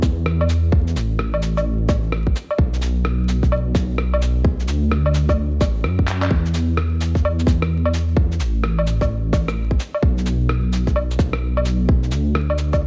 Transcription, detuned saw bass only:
0.02 E2
0.95 A1
2.59 B1
3.75 B1
4.67 D2
5.61 A1
5.84 F#2
6.30 E2
7.47 E2
8.40 A1
10.02 B1
11.19 B1
12.12 D2

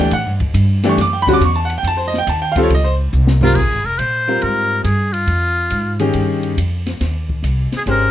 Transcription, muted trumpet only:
3.44 F4
3.55 G#4
3.86 A#4
3.98 C5
4.42 A#4
4.83 G#4
5.13 F4
7.77 G#4
7.91 A#4

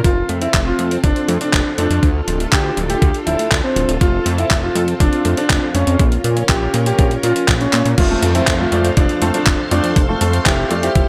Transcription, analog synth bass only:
0.04 F1
0.29 F2
0.54 F1
0.79 F2
1.04 F1
1.28 F2
1.53 F1
1.78 F2
1.90 F2
2.03 D2
2.28 D1
2.52 D2
2.77 D1
3.02 D2
3.27 D1
3.52 D2
3.76 D1
3.89 D1
4.01 F1
4.26 F2
4.51 F1
4.75 F2
5.00 F1
5.25 F2
5.50 F1
5.75 F2
5.87 F2
6.00 A#1
6.24 A#2
6.49 A#1
6.74 A#2
6.99 A#1
7.24 A#2
7.48 A#1
7.73 A#2
7.85 A#2
7.98 F1
8.23 F2
8.48 F1
8.72 F2
8.97 F1
9.22 F2
9.47 F1
9.71 F2
9.84 F2
9.96 F1
10.21 F2
10.46 F1
10.71 F2
10.96 F1

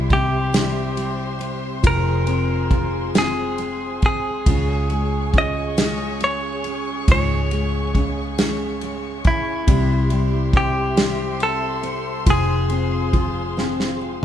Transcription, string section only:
Already playing: G4 C5 E5 C6
1.84 G#4 G#5
4.44 C#5 C#6
9.69 G4 C5 E5 C6
12.27 G#4 F5

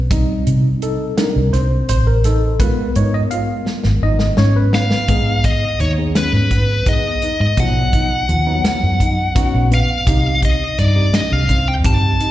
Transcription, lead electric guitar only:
4.75 F5
5.45 D#5
5.81 C#5
6.17 B4
6.89 D#5
7.41 D#5
7.60 F#5
9.74 F5
10.45 D#5
10.79 D5
11.15 D#5
11.33 F5
11.68 G5
11.86 A5

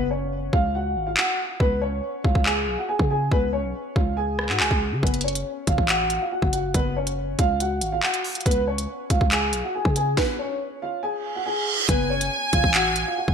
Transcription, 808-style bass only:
Already playing: F#1
0.53 C#2
0.96 G#1
1.60 C#2
2.24 C#2
2.35 C#2
2.67 B1
2.99 C#3
3.32 C#2
3.64 B1
3.96 C#2
4.49 G#2
4.60 C#2
4.71 C#2
4.92 C#3
5.03 F#1
5.67 F#1
5.78 A1
6.42 F#1
6.74 F#1
7.39 C#2
7.82 G#1
8.46 C#2
9.10 C#2
9.21 C#2
9.53 B1
9.85 C#3
11.89 F#1
12.53 F#1
12.64 A1
13.28 F#1

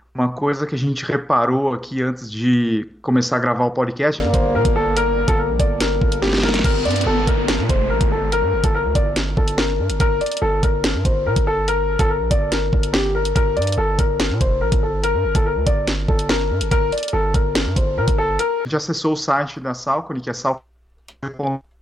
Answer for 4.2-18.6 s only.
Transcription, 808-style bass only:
4.23 G2
4.34 G1
4.55 A#2
4.65 G1
5.28 G1
5.49 A#1
5.60 G1
6.01 G1
6.64 G1
6.85 G2
7.06 G1
7.27 G1
7.59 A#2
7.69 F1
7.90 A1
8.01 G1
8.43 G2
8.53 G1
8.64 G1
8.85 D2
8.95 G1
9.37 G1
9.79 G2
9.90 G1
10.00 G1
10.42 G1
10.63 G1
10.94 G2
11.05 G1
11.26 A#2
11.36 G1
11.99 G1
12.20 A#1
12.31 G1
12.73 G1
13.36 G1
13.57 G2
13.78 G1
13.99 G1
14.30 A#2
14.41 F1
14.62 A1
14.72 G1
15.14 G2
15.25 G1
15.35 G1
15.56 D2
15.67 G1
16.08 G1
16.50 G2
16.61 G1
16.71 G1
17.13 G1
17.34 G1
17.66 G2
17.76 G1
17.97 A#2
18.08 G1

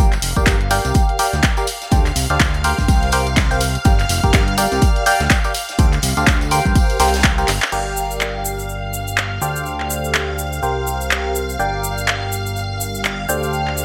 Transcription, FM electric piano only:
0.00 G4 A#4 D5 F5 G5
0.36 G4 A#4 D5 F5 G5
0.71 G4 A#4 D5 F5 G5
1.19 G4 A#4 D5 F5 G5
1.57 G4 A#4 D5 F5 G5
1.92 G4 A4 C5 D5 G5
2.30 G4 A4 C5 D5 F5
2.64 G4 A#4 C5 F5 G5
3.13 G4 A#4 C5 F5 G5
3.51 G4 A#4 C5 F5 G5
3.85 G4 A#4 D5 F5 G5
4.24 G4 A#4 D5 F5 G5
4.58 G4 A#4 D5 F5 G5
5.06 G4 A#4 D5 F5 G5
5.45 G4 A#4 D5 F5 G5
5.79 G4 A4 C5 D5 G5
6.17 G4 A4 C5 D5 F5
6.51 G4 A#4 C5 F5 G5
7.00 G4 A#4 C5 F5 G5
7.38 G4 A#4 C5 F5 G5
7.72 G4 A#4 D5 F5 G5
9.42 G4 A4 C5 D5 G5
10.63 G4 A#4 C5 F5 G5
11.59 G4 A#4 D5 F5 G5
13.29 G4 A4 C5 D5 G5

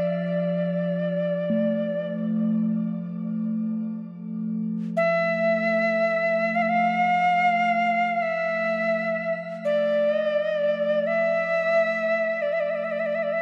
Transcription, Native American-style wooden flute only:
Already playing: D5
4.97 E5
6.55 F5
6.62 E5
6.69 F5
8.22 E5
9.65 D5
10.14 D#5
10.27 D5
10.42 D#5
10.55 D5
11.07 E5
12.42 D5
12.53 E5
12.60 D5
12.70 E5
12.75 D5
12.84 E5
12.92 D5
13.00 E5
13.06 D5
13.15 E5
13.23 D5
13.33 E5

